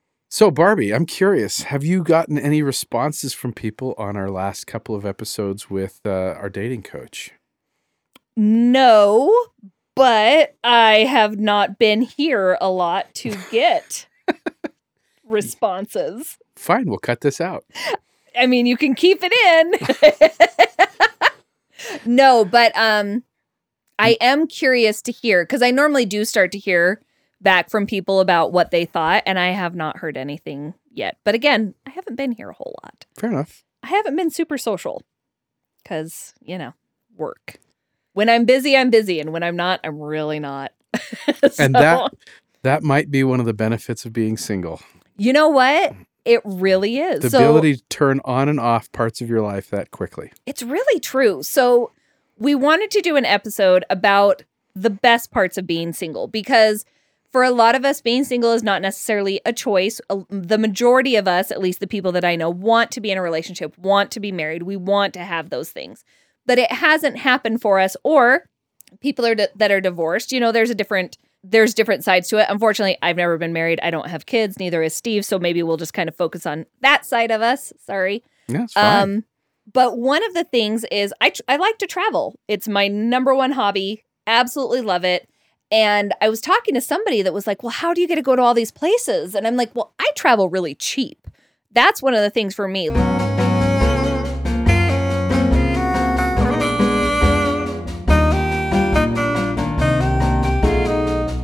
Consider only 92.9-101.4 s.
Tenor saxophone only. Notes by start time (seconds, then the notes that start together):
92.98 C#4
93.19 C#4
94.68 F4
94.90 C#4
95.33 C#4
95.55 F4
95.76 F#4
96.18 F#4
96.40 D4
96.45 B3
96.50 D4 D#4
96.61 D4
98.10 D#4
98.32 G4
98.74 G4
98.95 D#4
99.16 D4
99.81 D#4
100.01 G4
100.44 G4
100.66 F4
100.87 D#4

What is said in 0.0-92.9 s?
So, Barbie, I'm curious. Have you gotten any responses from people on our last couple of episodes with uh, our dating coach? No, but I have not been here a lot to get responses. Fine, we'll cut this out. I mean, you can keep it in. no, but um I am curious to hear cuz I normally do start to hear back from people about what they thought and I have not heard anything yet. But again, I haven't been here a whole lot. Fair enough. I haven't been super social cuz, you know, work. When I'm busy, I'm busy and when I'm not, I'm really not. And that that might be one of the benefits of being single. You know what? It really is. The so ability to turn on and off parts of your life that quickly. it's really true. So we wanted to do an episode about the best parts of being single because for a lot of us being single is not necessarily a choice. The majority of us, at least the people that I know, want to be in a relationship, want to be married. We want to have those things. But it hasn't happened for us or people are that are divorced. You know, there's a different there's different sides to it. Unfortunately, I've never been married. I don't have kids, neither is Steve, so maybe we'll just kind of focus on that side of us. Sorry. Yeah, fine. Um, but one of the things is I tr- I like to travel. It's my number one hobby. Absolutely love it. And I was talking to somebody that was like, "Well, how do you get to go to all these places?" And I'm like, "Well, I travel really cheap. That's one of the things for me.